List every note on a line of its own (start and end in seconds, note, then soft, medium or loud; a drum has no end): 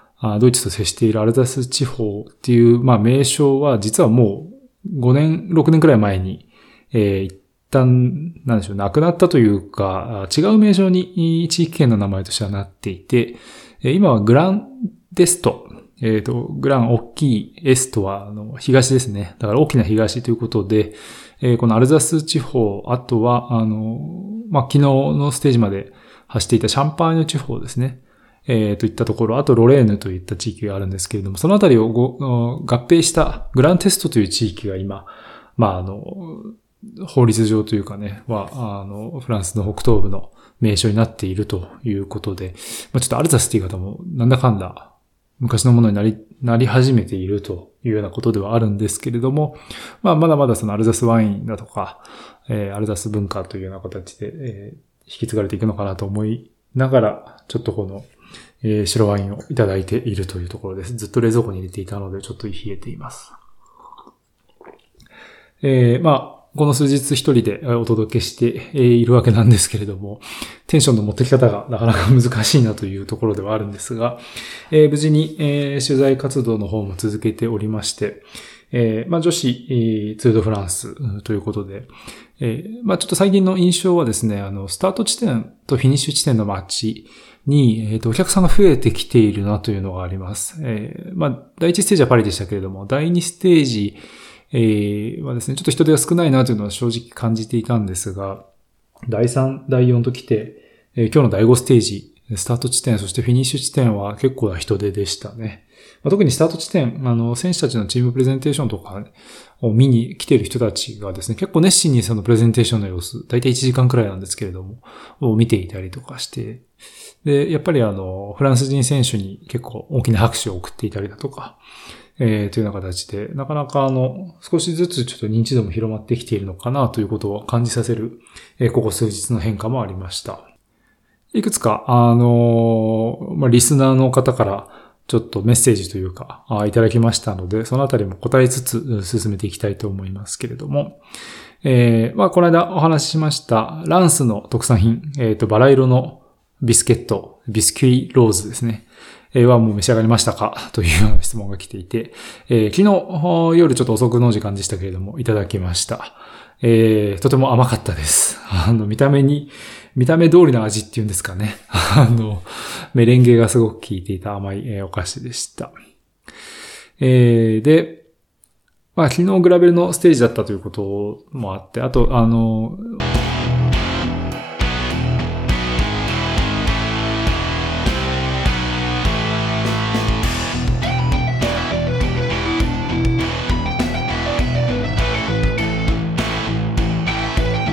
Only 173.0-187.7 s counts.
173.00 173.40 E1 loud
173.00 173.42 E2 medium
173.00 173.43 B2 medium
173.00 173.43 E3 loud
173.00 176.63 E3 medium
173.00 176.63 B3 medium
173.00 176.63 G#4 medium
173.00 176.63 E5 medium
173.14 kick loud
173.14 snare loud
173.14 china medium
173.43 173.72 E1 medium
173.43 173.67 E2 medium
173.43 173.67 B2 medium
173.72 174.00 F1 medium
173.72 174.01 F2 medium
173.72 174.01 C3 loud
173.72 174.02 F3 loud
173.72 kick loud
173.72 china medium
174.02 174.30 E1 medium
174.02 174.26 E2 medium
174.02 174.26 B2 medium
174.32 china medium
174.60 174.89 B1 loud
174.60 174.89 B2 medium
174.60 174.90 F#3 loud
174.60 174.90 B3 loud
174.60 kick loud
174.90 175.19 E1 medium
174.90 175.14 E2 medium
174.90 175.14 B2 medium
174.90 china medium
175.19 175.48 E1 medium
175.19 175.43 E2 medium
175.19 175.44 B2 medium
175.49 175.77 B1 medium
175.49 175.78 B2 medium
175.49 175.78 F#3 loud
175.49 175.78 B3 loud
175.49 kick loud
175.49 china medium
175.78 176.07 G#1 loud
175.78 176.07 G#2 loud
175.78 176.07 D#3 loud
175.78 176.08 G#3 loud
175.78 kick loud
176.07 176.36 E1 loud
176.07 176.36 E2 loud
176.07 176.37 B2 loud
176.07 176.37 E3 loud
176.07 china medium
176.37 176.66 G#1 loud
176.37 176.66 G#2 medium
176.37 176.66 D#3 medium
176.37 176.67 G#3 medium
176.37 kick loud
176.66 177.23 A1 loud
176.66 177.25 A2 medium
176.66 177.84 E3 medium
176.66 177.25 E3 loud
176.66 177.26 A3 medium
176.66 177.26 A3 loud
176.66 177.25 A4 medium
176.66 177.84 E5 medium
176.66 kick loud
176.66 china medium
177.25 177.82 E1 loud
177.25 177.84 E2 loud
177.25 177.84 B2 loud
177.25 177.85 E3 loud
177.25 177.85 B3 medium
177.25 177.85 G#4 medium
177.25 kick loud
177.25 china medium
177.85 178.41 C2 loud
177.85 178.43 C3 medium
177.85 178.44 G3 loud
177.85 178.44 G3 medium
177.85 178.44 C4 loud
177.85 178.45 C4 medium
177.85 178.44 C5 medium
177.85 178.44 G5 medium
177.85 kick loud
177.85 snare loud
177.85 china medium
178.44 179.00 B1 medium
178.44 179.03 B2 loud
178.44 179.03 F#3 loud
178.44 179.04 F#3 medium
178.44 179.04 B3 loud
178.44 179.04 B3 medium
178.44 179.04 B4 medium
178.44 179.04 F#5 medium
178.44 kick loud
178.44 china medium
179.03 180.19 A1 loud
179.03 180.21 A2 medium
179.03 180.22 E3 loud
179.03 180.22 E3 medium
179.03 180.22 A3 medium
179.03 180.22 A3 loud
179.03 180.22 A4 medium
179.03 180.22 E5 medium
179.03 kick loud
179.03 china medium
179.65 snare medium
179.95 snare loud
180.08 kick loud
180.22 180.43 E1 medium
180.22 180.50 E2 medium
180.22 180.51 B2 medium
180.22 180.51 E3 loud
180.22 kick loud
180.22 crash loud
180.22 china medium
180.52 180.73 E1 medium
180.52 180.79 E2 medium
180.52 180.79 B2 medium
180.68 kick medium
180.82 181.22 E1 medium
180.82 181.09 E2 medium
180.82 181.09 B2 medium
180.82 180.98 G5 loud
180.82 china medium
180.98 181.12 B5 medium
181.12 181.39 E2 medium
181.12 181.39 B2 medium
181.12 181.27 G5 medium
181.12 kick loud
181.27 181.42 E5 medium
181.41 181.61 E1 medium
181.41 181.69 E2 medium
181.41 181.70 B2 loud
181.41 181.70 E3 loud
181.41 181.57 D5 medium
181.41 snare loud
181.41 china medium
181.57 181.71 E5 medium
181.71 181.92 E1 medium
181.71 181.98 E2 medium
181.71 181.98 B2 medium
181.71 181.86 D5 medium
181.87 182.01 B4 medium
182.00 182.21 E1 medium
182.00 182.27 E2 medium
182.00 182.28 B2 medium
182.00 182.16 G4 medium
182.00 kick medium
182.00 china medium
182.16 182.30 B4 medium
182.29 182.51 E1 medium
182.29 182.58 E2 loud
182.29 182.58 B2 medium
182.29 182.59 E3 medium
182.29 182.45 G4 medium
182.45 182.60 E4 medium
182.60 182.80 E1 medium
182.60 182.87 E2 medium
182.60 182.87 B2 medium
182.60 182.90 D4 medium
182.60 kick loud
182.60 china medium
182.89 183.11 E1 medium
182.89 183.17 E2 medium
182.89 183.17 B2 medium
182.89 183.19 E4 loud
183.05 kick loud
183.19 183.40 E1 medium
183.19 183.47 E2 loud
183.19 183.48 B2 loud
183.19 183.48 E3 loud
183.19 china medium
183.49 183.69 E1 loud
183.49 183.77 E2 medium
183.49 183.77 B2 medium
183.49 183.65 B5 medium
183.49 kick loud
183.66 183.80 G5 medium
183.79 183.99 E1 medium
183.79 184.06 E2 medium
183.79 184.06 B2 medium
183.79 183.94 E5 medium
183.79 snare loud
183.79 china medium
183.95 184.10 G5 medium
184.08 184.30 E1 medium
184.08 184.37 E2 medium
184.08 184.37 B2 loud
184.08 184.38 E3 loud
184.08 184.26 E5 loud
184.26 184.40 D5 loud
184.38 184.59 E1 medium
184.38 184.66 E2 medium
184.38 184.66 B2 medium
184.38 184.55 E5 medium
184.38 kick medium
184.38 china medium
184.55 184.70 D5 loud
184.69 184.99 G#1 medium
184.69 184.96 E2 medium
184.69 184.96 B2 medium
184.69 184.84 B4 medium
184.84 184.99 E5 medium
184.98 185.19 A1 medium
184.98 185.27 A2 medium
184.98 185.27 E3 medium
184.98 185.27 A3 loud
184.98 185.14 B4 loud
184.98 kick loud
184.98 china medium
185.15 185.28 A4 loud
185.28 185.48 A1 medium
185.28 185.55 A2 medium
185.28 185.55 E3 medium
185.28 185.57 B4 medium
185.43 kick medium
185.58 185.98 A1 medium
185.58 185.85 A2 medium
185.58 185.85 E3 medium
185.58 185.87 A4 loud
185.58 china medium
185.88 186.15 A2 medium
185.88 186.15 E3 medium
185.88 kick loud
186.18 186.38 A1 medium
186.18 186.46 A2 medium
186.18 186.46 E3 medium
186.18 186.46 A3 loud
186.18 snare loud
186.18 china medium
186.47 186.67 A1 medium
186.47 186.75 A2 medium
186.47 186.75 E3 medium
186.77 186.97 A1 medium
186.77 187.04 A2 medium
186.77 187.05 E3 medium
186.77 kick medium
186.77 china medium
187.07 187.27 A1 medium
187.07 187.35 A2 medium
187.07 187.35 E3 loud
187.07 187.36 A3 loud
187.07 187.23 G5 loud
187.23 187.37 E5 loud
187.37 187.57 A1 medium
187.37 187.64 A2 medium
187.37 187.64 E3 medium
187.37 187.52 B4 loud
187.37 kick loud
187.37 china medium
187.54 187.68 G5 loud
187.67 187.73 A1 loud
187.67 187.73 A2 medium
187.67 187.73 E3 medium
187.67 187.73 E5 medium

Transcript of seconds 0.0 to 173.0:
ドイツと接しているアルザス地方っていう、まあ名称は実はも う5年、6年くらい前に、えー、旦、なんでしょう、なくなったというか、違う名称に地域圏の名前としてはなっていて、今はグランデスト、えっ、ー、と、グラン大きいエストは、あの、東ですね。だから大きな東ということで、えー、このアルザス地方、あとは、あの、まあ、昨日のステージまで走っていたシャンパーニュ地方ですね。えー、といったところ、あとロレーヌといった地域があるんですけれども、そのあたりを合併したグランテストという地域が今、まあ、あの、法律上というかね、は、あの、フランスの北東部の名所になっているということで、まあ、ちょっとアルザスっていう方もなんだかんだ昔のものになり、なり始めているというようなことではあるんですけれども、まあまだまだそのアルザスワインだとか、えー、アルザス文化というような形で、えー、引き継がれていくのかなと思いながら、ちょっとこの、えー、白ワインをいただいているというところです。ずっと冷蔵庫に入れていたので、ちょっと冷えています。えー、まあ、この数日一人でお届けしているわけなんですけれども、テンションの持ってき方がなかなか難しいなというところではあるんですが、えー、無事に、えー、取材活動の方も続けておりまして、えー、まあ、女子、えー、ツードフランスということで、えー、まあ、ちょっと最近の印象はですね、あの、スタート地点とフィニッシュ地点のマッチに、えっ、ー、と、お客さんが増えてきているなというのがあります。えー、まあ、第一ステージはパリでしたけれども、第二ステージ、えー、はですね、ちょっと人手が少ないなというのは正直感じていたんですが、第3、第4と来て、えー、今日の第5ステージ、スタート地点、そしてフィニッシュ地点は結構な人手でしたね。まあ、特にスタート地点、あの、選手たちのチームプレゼンテーションとか を見に来てる人たちがですね、結構熱心にそのプレゼンテーションの様子、だいたい1時間くらいなんですけれども、を見ていたりとかして、で、やっぱりあの、フランス人選手に結構大きな拍手を送っていたりだとか、えー、というような形で、なかなかあの、少しずつちょっと認知度も広まってきているのかなということを感じさせる、えー、ここ数日の変化もありました。いくつか、あのー、まあ、リスナーの方からちょっとメッセージというか、いただきましたので、そのあたりも答えつつ進めていきたいと思いますけれども、えー、まあ、この間お話ししました、ランスの特産品、えっ、ー、と、バラ色のビスケット、ビスキュイローズですね。えはもう召し上がりましたか？というような質問が来ていて、えー、昨日夜ちょっと遅くの時間でしたけれども、いただきました。えー、とても甘かったです。あの、見た目に、見た目通りの味っていうんですかね。あの、メレンゲがすごく効いていた甘い、お菓子でした。えー、で、まあ昨日グラベルのステージだったということもあって、あと、あの、